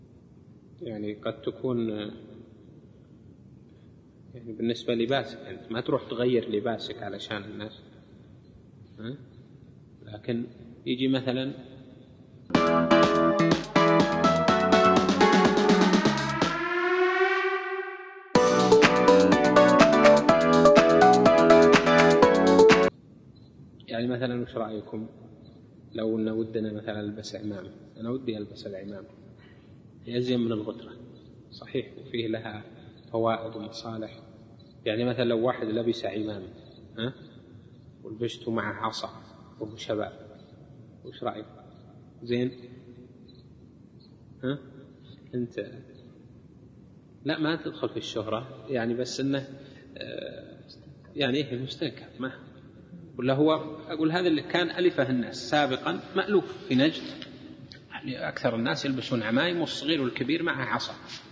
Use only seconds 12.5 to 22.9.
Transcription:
Already playing: riser
12.54 E2 G#3 E4 D5, kick, snare, closed hi-hat
12.67 closed hi-hat
12.91 E2 G#3 E4 D5, closed hi-hat
13.03 kick, snare, closed hi-hat
13.15 closed hi-hat
13.39 E3, closed hi-hat
13.51 kick, snare, closed hi-hat
13.64 closed hi-hat
13.75 E3 G#3 E4 D5 B5, snare
13.88 closed hi-hat
14.00 G#5, kick, snare, closed hi-hat
14.12 E2, closed hi-hat
14.24 E5, snare
14.36 closed hi-hat
14.48 F#2 A3 F#4 E5, kick, snare, closed hi-hat
14.60 closed hi-hat
14.72 A3 F#4 E5, snare, open hi-hat
14.85 F#2, closed hi-hat
14.96 kick, snare, closed hi-hat
15.09 snare, closed hi-hat
15.20 A3 F#4 G#4, snare, open hi-hat
15.33 F#3, snare, closed hi-hat
15.45 kick, snare, closed hi-hat
15.57 snare, closed hi-hat
15.69 F#3, snare, open hi-hat
15.81 snare, closed hi-hat
15.93 snare, closed hi-hat
16.05 C#2, snare, closed hi-hat
16.17 open hi-hat
16.29 closed hi-hat
16.42 kick, snare
18.35 B1 A3 B3 D4 F#4 A4 B4 D5, kick, closed hi-hat, crash, impact, shaker
18.47 closed hi-hat, shaker
18.59 open hi-hat, shaker
18.71 A4, closed hi-hat, shaker
18.83 B1 B3 F#4 A4 D5, kick, snare, clap, closed hi-hat, shaker
18.96 closed hi-hat, shaker
19.08 F#2 B4, open hi-hat, shaker
19.20 closed hi-hat, shaker
19.32 B3 F#4 A4 D5, kick, closed hi-hat, shaker
19.44 B1, closed hi-hat, shaker
19.56 B3 F#4 A4 C#5 D5, open hi-hat, shaker
19.68 closed hi-hat, shaker
19.80 D2 E5, kick, snare, clap, closed hi-hat, shaker
19.92 B3 F#4 A4 D5, closed hi-hat, shaker
20.05 D5, clap, open hi-hat, shaker
20.17 closed hi-hat, shaker
20.28 E2 E3 B3 D4 E4 G#4 D5 E5, kick, closed hi-hat, shaker
20.41 closed hi-hat, shaker
20.53 open hi-hat, shaker
20.65 D5, closed hi-hat, shaker
20.76 E2 B3 E4 G#4 D5 E5, kick, snare, clap, closed hi-hat, shaker
20.89 closed hi-hat, shaker
21.01 B1 F#5, open hi-hat, shaker
21.13 closed hi-hat, shaker
21.26 B3 E4 G#4 D5 E5, kick, closed hi-hat, shaker
21.38 E2, closed hi-hat, shaker
21.50 B3 E4 G#4 D5 E5, open hi-hat, shaker
21.62 closed hi-hat, shaker
21.73 E2, kick, snare, clap, closed hi-hat, shaker
21.86 B3 E4 G#4 D5, closed hi-hat, shaker
21.98 clap, open hi-hat, shaker
22.10 closed hi-hat, shaker
22.22 F#2 F#3 A3 E4 F#4 A4 B4 C#5, kick, closed hi-hat, shaker
22.35 closed hi-hat, shaker
22.47 open hi-hat, shaker
22.59 A4, closed hi-hat, shaker
22.70 F#2 A3 E4 F#4 C#5, kick, snare, clap, closed hi-hat, shaker
22.83 closed hi-hat, shaker

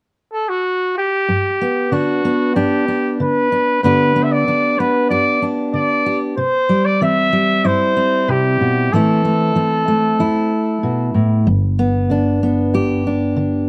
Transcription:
0.33 A4
0.49 F#4
0.98 G4
1.28 G2
1.61 B3
1.92 D3 D4 F#4
2.25 B3
2.56 G2 D4 G4
2.88 D4
3.20 D3 B4
3.52 D4
3.83 G2 D3 B3 D4 G4 B4
4.16 B3
4.23 E5
4.32 D5
4.47 D3 D4
4.79 B3 B4
5.10 G2 G4 D5
5.42 D4
5.74 D3 D5
6.06 G4
6.37 C3 C5
6.69 G3
6.86 D5
7.01 E3 C4 E5
7.33 G3
7.64 G2 E4 C5
7.96 C4
8.28 C3 G4
8.61 B2
8.93 A2 E3 A3 C4 E4 A4
9.25 A3
9.55 E3 C4
9.88 A3
10.19 E2 E4
10.83 B2
11.14 A2
11.47 G1 G2
11.79 B3
12.10 D3 D4
12.43 B3
12.74 G2 G4
13.07 D4
13.36 D3

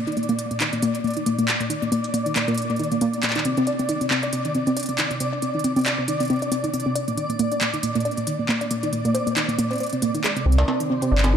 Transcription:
Already playing: D5
0.07 D#4, closed hi-hat
0.12 closed hi-hat
0.17 A#3, closed hi-hat
0.23 closed hi-hat
0.29 A#3, closed hi-hat
0.39 closed hi-hat
0.51 A#3, closed hi-hat
0.60 D#4, clap, closed hi-hat
0.73 A#3, closed hi-hat
0.82 A#3, closed hi-hat
0.95 closed hi-hat
1.04 A#3, closed hi-hat
1.07 closed hi-hat
1.10 closed hi-hat
1.14 D#4, closed hi-hat
1.17 closed hi-hat
1.26 A#3, closed hi-hat
1.38 A#3, closed hi-hat
1.48 clap, closed hi-hat
1.60 A#3, closed hi-hat
1.70 D#4, closed hi-hat
1.82 A#3, closed hi-hat
1.92 A#3, closed hi-hat
2.04 closed hi-hat
2.14 A#3, closed hi-hat
2.26 D#4, closed hi-hat
2.36 A#3, clap, closed hi-hat
2.48 A#3, closed hi-hat
2.54 closed hi-hat
2.58 closed hi-hat
2.70 A#3, closed hi-hat
2.76 closed hi-hat
2.79 D#4, closed hi-hat
2.84 closed hi-hat
2.92 A#3, closed hi-hat
3.01 A#3, closed hi-hat
3.13 closed hi-hat
3.23 A#3, clap, closed hi-hat
3.30 clap
3.35 D#4, clap, closed hi-hat
3.45 C4, closed hi-hat
3.57 C4, closed hi-hat
3.67 D5, closed hi-hat
3.79 C4, closed hi-hat
3.89 D#4, closed hi-hat
4.01 C4, closed hi-hat
4.11 C4, clap
4.23 D5, closed hi-hat
4.33 C4, closed hi-hat
4.45 D#4, closed hi-hat
4.55 C4, closed hi-hat
4.67 C4, closed hi-hat
4.77 D5, closed hi-hat
4.80 closed hi-hat
4.83 closed hi-hat
4.86 closed hi-hat
4.89 C4, closed hi-hat
4.98 D#4, clap, closed hi-hat
5.11 C4, closed hi-hat
5.20 C4, closed hi-hat
5.33 D5
5.42 C4, closed hi-hat
5.55 D#4
5.59 closed hi-hat
5.64 C4, closed hi-hat
5.76 C4, closed hi-hat
5.79 closed hi-hat
5.81 closed hi-hat
5.84 D5, clap, closed hi-hat
5.86 closed hi-hat
5.98 C4
6.08 D#4, closed hi-hat
6.20 C4, closed hi-hat
6.23 closed hi-hat
6.25 closed hi-hat
6.27 closed hi-hat
6.30 C4, closed hi-hat
6.36 closed hi-hat
6.39 closed hi-hat
6.42 D5, closed hi-hat
6.52 C4, closed hi-hat
6.64 D#4, closed hi-hat
6.74 C4, closed hi-hat
6.80 closed hi-hat
6.86 C4
6.95 D5, closed hi-hat
7.08 A#3, closed hi-hat
7.17 D#4, closed hi-hat
7.30 A#3, closed hi-hat
7.39 A#3, closed hi-hat
7.52 D5, closed hi-hat
7.61 A#3, clap, closed hi-hat
7.74 D#4, closed hi-hat
7.83 A#3, closed hi-hat
7.95 A#3, closed hi-hat
8.00 closed hi-hat
8.05 D5, closed hi-hat
8.11 closed hi-hat
8.17 A#3, closed hi-hat
8.27 D#4, closed hi-hat
8.39 A#3
8.49 A#3, clap
8.61 D5, closed hi-hat
8.71 A#3, closed hi-hat
8.83 D#4, closed hi-hat
8.93 A#3, closed hi-hat
9.05 A#3, closed hi-hat
9.14 C5, closed hi-hat
9.27 A#3, closed hi-hat
9.36 D#4, clap, closed hi-hat
9.49 A#3, closed hi-hat
9.58 A#3, closed hi-hat
9.71 C5, closed hi-hat
9.73 closed hi-hat
9.76 closed hi-hat
9.78 closed hi-hat
9.80 C5, closed hi-hat
9.83 closed hi-hat
9.87 closed hi-hat
9.89 closed hi-hat
9.93 C4, closed hi-hat
10.02 A#3, closed hi-hat
10.14 D#4, closed hi-hat
10.24 G#4, clap, closed hi-hat
10.36 C4, closed hi-hat
10.46 C2 C4 C5
10.52 closed hi-hat
10.58 D5, struck metal
10.68 C4, struck metal
10.80 closed hi-hat
10.90 C4
11.02 C4, closed hi-hat
11.12 G1 D5
11.18 clap
11.24 C4, closed hi-hat, struck metal

